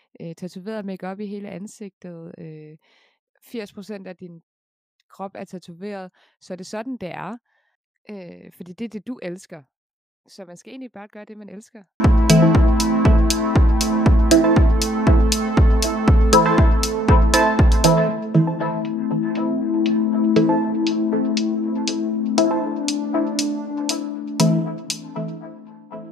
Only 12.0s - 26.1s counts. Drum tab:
HH |--o---o---o---o-|--o---o---o---o-|--o---o---o--oo-|--o---o---o---o-|
BD |o---o---o---o---|o---o---o---o---|o---o---o---o---|----------------|

HH |--o---o---o---o-|--o---o---o---o-|--o---o---------|
BD |----------------|----------------|----------------|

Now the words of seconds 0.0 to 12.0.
øh, tatoveret makeup i hele ansigtet, øh, 80% af din krop er tatoveret, så er det sådan, det er. Øh, fordi det er det, du elsker. Så man skal egentlig bare gøre det, man elsker.